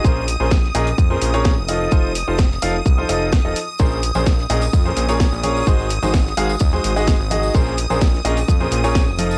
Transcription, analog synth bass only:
X:1
M:4/4
L:1/16
Q:1/4=128
K:Bbm
V:1 name="Analog synth bass" clef=bass
B,,,3 B,,,3 B,,,2 F,,2 B,,,3 F,,,3 | F,,,3 F,,,3 F,,,2 C,,2 F,,,3 E,,, z2 | B,,,3 B,,,3 B,,,2 F,,2 B,,,3 B,,,3 | A,,,3 A,,,3 A,,,2 E,,2 A,,,3 A,,,3 |
B,,,3 B,,,3 B,,,2 F,,2 B,,,3 F,,,3 |]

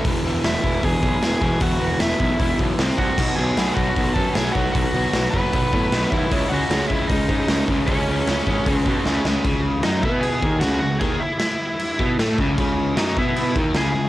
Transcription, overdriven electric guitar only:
X:1
M:4/4
L:1/8
Q:1/4=153
K:C#m
V:1 name="Overdriven electric guitar" clef=bass
[E,,B,,E,] [E,,B,,E,] [E,,B,,E,] [E,,B,,E,] [E,,B,,E,] [E,,B,,E,] [E,,B,,E,] [E,,B,,E,] | [E,,B,,E,] [E,,B,,E,] [E,,B,,E,] [E,,B,,E,] [E,,B,,E,] [E,,B,,E,] [=C,=G,=C] [C,G,C] | [B,,F,B,] [B,,F,B,] [B,,F,B,] [B,,F,B,] [B,,F,B,] [B,,F,B,] [B,,F,B,] [B,,F,B,] | [B,,F,B,] [B,,F,B,] [B,,F,B,] [B,,F,B,] [B,,F,B,] [B,,F,B,] [B,,F,B,] [B,,F,B,] |
[C,G,C] [C,G,C] [C,G,C] [C,G,C] [C,G,C] [C,G,C] [C,G,C] [C,G,C] | [C,G,C] [C,G,C] [C,G,C] [C,G,C] [C,G,C] [C,G,C] [C,G,C] [C,G,C] | C,2 F, B,2 D, C, C, | D, z4 B, A, C, |
C,2 F, B,2 D, C, C, |]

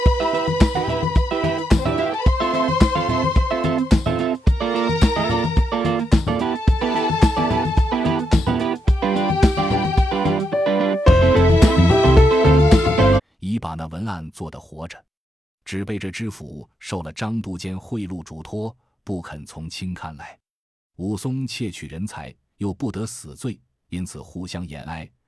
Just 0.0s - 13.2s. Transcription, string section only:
X:1
M:4/4
L:1/16
Q:1/4=109
K:Flyd
V:1 name="String section"
[Bb]12 z/2 [Cc]/2 [Dd]/2 [Ee]/2 [Ff]/2 [Gg]/2 [Aa]/2 [Bb]/2 | [cc']12- [cc']2 z2 | [_B_b]12 z2 [Aa]2- | [Aa]12- [Aa]2 z2 |
[Gg]12- [Gg]2 z2 | [Ee]8- [Ee]2 [Ff]6 |]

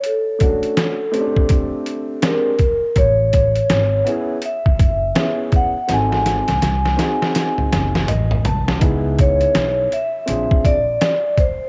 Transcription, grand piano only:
X:1
M:4/4
L:1/8
Q:"Swing 16ths" 1/4=82
K:Alyd
V:1 name="Grand piano"
z [A,C=DF] z [A,^B,CD=G]3 [^G,B,D=G] z | z3 [B,CEG] z2 [B,CEG] z | [^B,DFA] z2 [B,DFG]3 d a | [B,DEG]3 z [^B,=D^EG] z3 |]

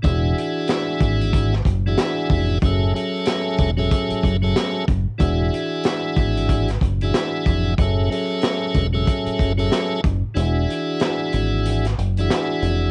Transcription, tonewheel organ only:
X:1
M:4/4
L:1/16
Q:"Swing 16ths" 1/4=93
K:Emix
V:1 name="Tonewheel organ"
[E,DFGe]8- [E,DFGe] z2 [E,DFGe]4- [E,DFGe] | [F,CGAe]2 [F,CGAe]4- [F,CGAe] [F,CGAe]4 [F,CGAe]3 z2 | [E,DFGe]8- [E,DFGe] z2 [E,DFGe]4- [E,DFGe] | [F,CGAe]2 [F,CGAe]4- [F,CGAe] [F,CGAe]4 [F,CGAe]3 z2 |
[E,DFGe]8- [E,DFGe] z2 [E,DFGe]4- [E,DFGe] |]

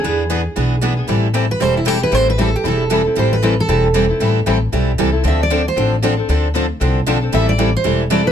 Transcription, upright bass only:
X:1
M:4/4
L:1/8
Q:"Swing" 1/4=231
K:Am
V:1 name="Upright bass" clef=bass
E,,4 B,,,4 | A,,,4 E,,,4 | A,,,4 E,,,4 | A,,,4 E,,,4 |
A,,,2 A,,,2 B,,,2 z2 | D,,4 A,,,4 | D,,4 C,,2 B,,,2 | A,,,4 E,,,4 |]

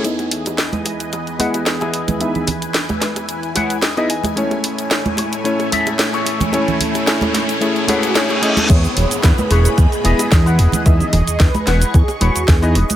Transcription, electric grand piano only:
X:1
M:4/4
L:1/16
Q:"Swing 16ths" 1/4=111
K:E
V:1 name="Electric grand piano"
[B,DEGd]8- [B,DEGd]2 [B,EGd]6 | [B,DEGe]2 z8 z3 [B,DEGd] z2 | [A,CEcg]8 [A,CEcg]8 | [A,CEcg]4 [A,CEcg]4 [A,CEGc]2 [A,CEGc]2 [A,CEGc]2 [A,CEGc]2 |
[B,EGd']8- [B,EGd']2 [B,EGd']6 | [B,DEGe]2 z8 z3 [B,DEGd] z2 |]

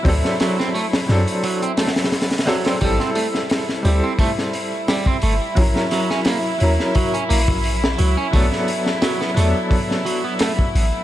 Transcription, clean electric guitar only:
X:1
M:4/4
L:1/16
Q:"Swing 16ths" 1/4=87
K:Ador
V:1 name="Clean electric guitar"
z2 F, C A, z3 F, C A, z3 F, C | G, C A, z3 G, C A, z3 G, C A, z | z2 F, ^C ^A, z3 F, C A, z3 F, C | A, z3 F, B, A, z3 F, B, A, z3 |]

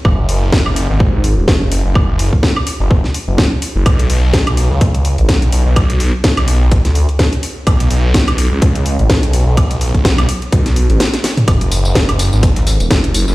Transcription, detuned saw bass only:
X:1
M:4/4
L:1/16
Q:"Swing 16ths" 1/4=126
K:F#m
V:1 name="Detuned saw bass" clef=bass
F,,,2 F,,,3 F,,,2 G,,,4 E,,, F,,,2 F,,, F,,,- | F,,,3 z4 F,,,2 z2 F,,,2 z2 F,,, | B,,,2 B,,,3 B,,,2 C,,4 A,,, B,,,2 B,,, B,,,- | B,,,3 z2 B,,,4 D,,2 z4 z |
B,,,2 B,,,3 B,,,2 C,,4 A,,, B,,,2 B,,, B,,,- | B,,,3 B,,,3 z2 B,,,3 A,,, z4 | F,,,2 F,,,3 F,,,2 G,,,4 E,,, F,,,2 F,,, F,,, |]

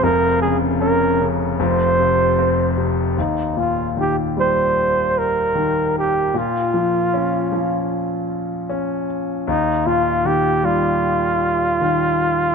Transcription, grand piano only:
X:1
M:4/4
L:1/8
Q:1/4=77
K:Ebmix
V:1 name="Grand piano" clef=bass
[F,,,F,,] D, D D, [F,,,F,,] C, C C, | E,, B,, E, G,3 E,2 | B,, F, D F,3 D2 | E,, B,, E, G,3 E,2 |]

